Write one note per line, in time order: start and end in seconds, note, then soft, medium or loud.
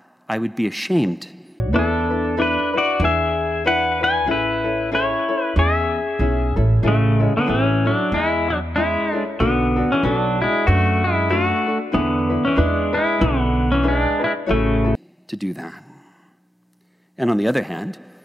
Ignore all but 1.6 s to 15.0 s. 1.60 1.73 A1 medium
1.60 1.71 D4 soft
1.60 1.74 F#4 soft
1.60 1.73 C#5 medium
1.73 2.56 E2 medium
1.73 2.10 D4 medium
1.73 2.34 D4 medium
1.73 2.10 E4 medium
1.73 2.10 A4 medium
1.73 2.09 B4 medium
1.79 2.42 A4 medium
2.10 2.36 D4 soft
2.10 2.36 E4 soft
2.10 2.37 B4 soft
2.37 2.74 D4 medium
2.37 2.73 D4 medium
2.37 2.74 E4 medium
2.37 2.74 A4 medium
2.37 2.72 B4 medium
2.42 2.77 B4 medium
2.74 3.00 D4 soft
2.74 3.01 E4 medium
2.74 3.01 F#4 medium
2.74 3.01 B4 medium
2.78 3.04 D5 medium
3.00 4.29 E2 loud
3.00 3.64 D4 medium
3.00 3.65 E4 medium
3.00 3.64 G#4 medium
3.00 3.64 B4 medium
3.04 3.62 G#4 medium
3.04 3.68 E5 medium
3.64 4.01 D4 medium
3.64 4.00 E4 medium
3.64 4.01 G#4 medium
3.64 4.00 B4 medium
3.64 4.04 F#5 medium
4.01 4.27 D4 soft
4.01 4.27 E4 soft
4.01 4.27 B4 soft
4.01 4.28 B4 medium
4.01 4.28 G#5 loud
4.26 5.12 A1 medium
4.26 4.65 C#4 medium
4.26 4.64 E4 medium
4.26 4.64 G#4 medium
4.26 4.63 A4 medium
4.31 4.90 E4 medium
4.31 4.89 B4 medium
4.64 4.91 C#4 soft
4.64 4.91 E4 soft
4.64 4.91 A4 medium
4.91 5.29 C#4 medium
4.91 5.28 E4 medium
4.91 5.54 E4 medium
4.91 5.29 G#4 medium
4.91 5.27 A4 medium
4.91 5.44 C#5 medium
5.28 5.55 C#4 soft
5.28 5.56 E4 soft
5.28 5.56 A4 medium
5.44 5.59 B4 medium
5.56 5.98 E2 medium
5.56 6.20 C#4 medium
5.56 6.20 E4 medium
5.56 6.19 G#4 medium
5.56 6.54 G#4 medium
5.56 6.54 E5 medium
6.19 6.53 B1 medium
6.19 6.57 C#4 medium
6.19 6.56 E4 medium
6.19 6.56 G#4 medium
6.56 6.81 A1 medium
6.56 6.82 C#4 soft
6.56 6.82 E4 soft
6.56 6.83 A4 medium
6.83 7.25 A1 medium
6.83 7.20 C#4 medium
6.83 7.19 E4 medium
6.83 7.20 G#4 medium
6.83 7.18 A4 medium
6.88 7.33 C#3 medium
6.88 7.33 A3 medium
7.19 7.46 C#4 soft
7.19 7.46 E4 soft
7.19 7.46 A4 soft
7.37 7.49 D3 medium
7.37 7.48 B3 medium
7.46 7.90 A1 medium
7.46 7.84 C#4 medium
7.46 7.86 C#4 medium
7.46 7.84 E4 medium
7.46 7.83 G#4 medium
7.46 7.84 A4 medium
7.51 7.83 E3 medium
7.85 8.14 D4 medium
7.85 8.12 E4 soft
7.85 8.12 A4 medium
7.89 8.12 F#3 medium
8.12 8.95 E2 medium
8.12 8.76 E4 medium
8.12 8.51 E4 medium
8.12 8.75 G#4 medium
8.16 8.48 G#3 medium
8.50 8.59 F#3 medium
8.50 8.57 D4 medium
8.76 9.23 G#3 medium
8.76 9.13 C#4 medium
8.76 9.22 E4 medium
8.76 9.12 E4 medium
8.76 9.13 G#4 medium
9.12 9.39 C#4 soft
9.12 9.40 E4 soft
9.12 9.39 A4 soft
9.39 9.81 B1 medium
9.39 9.87 D3 medium
9.39 9.91 B3 medium
9.39 9.76 D4 medium
9.39 9.76 F#4 medium
9.39 9.75 A4 medium
9.39 9.76 B4 medium
9.76 10.04 D4 soft
9.76 10.04 F#4 soft
9.76 10.03 A4 soft
9.92 10.04 E3 medium
9.92 10.05 C#4 medium
10.03 10.45 B1 medium
10.03 10.39 F#3 medium
10.03 10.42 D4 medium
10.03 10.40 D4 medium
10.03 10.39 F#4 medium
10.03 10.41 A4 medium
10.03 10.40 B4 medium
10.41 10.67 G#3 medium
10.41 10.66 D4 soft
10.41 10.66 E4 medium
10.41 10.67 F#4 soft
10.67 11.50 F#2 loud
10.67 11.02 A3 medium
10.67 11.30 D4 medium
10.67 11.05 F#4 medium
10.67 11.29 F#4 medium
10.67 11.29 B4 medium
11.04 11.30 G#3 medium
11.04 11.29 E4 medium
11.29 11.79 A3 medium
11.29 11.67 D4 medium
11.29 11.67 F#4 medium
11.29 11.77 F#4 medium
11.29 11.65 A4 medium
11.29 11.66 B4 medium
11.66 11.91 D4 soft
11.66 11.92 F#4 soft
11.66 11.93 A4 soft
11.92 12.36 E2 medium
11.92 12.46 B3 medium
11.92 12.30 D4 medium
11.92 12.29 E4 medium
11.92 12.30 G#4 medium
11.92 12.28 B4 medium
11.97 12.43 D3 medium
12.30 12.55 D4 soft
12.30 12.55 E4 soft
12.30 12.56 B4 medium
12.45 12.59 E3 medium
12.45 12.59 C#4 medium
12.55 12.99 E2 medium
12.55 12.93 D4 medium
12.55 12.96 D4 medium
12.55 12.93 E4 medium
12.55 12.94 G#4 medium
12.55 12.92 B4 medium
12.60 12.94 G#3 medium
12.93 13.18 D4 soft
12.93 13.19 E4 soft
12.93 13.23 E4 medium
12.93 13.20 B4 medium
12.97 13.21 G#3 medium
13.18 14.04 B1 loud
13.18 13.74 B3 medium
13.18 13.82 D4 medium
13.18 13.83 E4 medium
13.18 13.82 G#4 medium
13.18 13.83 B4 medium
13.24 13.70 D3 medium
13.72 13.86 E3 medium
13.72 13.86 C#4 medium
13.83 14.21 D4 medium
13.83 14.20 E4 medium
13.83 14.21 G#4 medium
13.83 14.18 B4 medium
13.88 14.22 G#3 medium
13.88 14.21 D4 medium
14.20 14.46 D4 soft
14.20 14.47 E4 soft
14.20 14.48 B4 soft
14.24 14.33 G#3 medium
14.24 14.31 E4 medium
14.46 14.91 A1 medium
14.46 14.85 E4 medium
14.46 14.85 F#4 medium
14.46 14.83 A4 medium
14.46 14.85 C#5 medium
14.51 14.95 C#3 medium
14.51 14.95 A3 medium
14.84 14.95 E4 soft
14.84 14.95 F#4 soft
14.84 14.95 A4 soft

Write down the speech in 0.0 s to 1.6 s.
I would be ashamed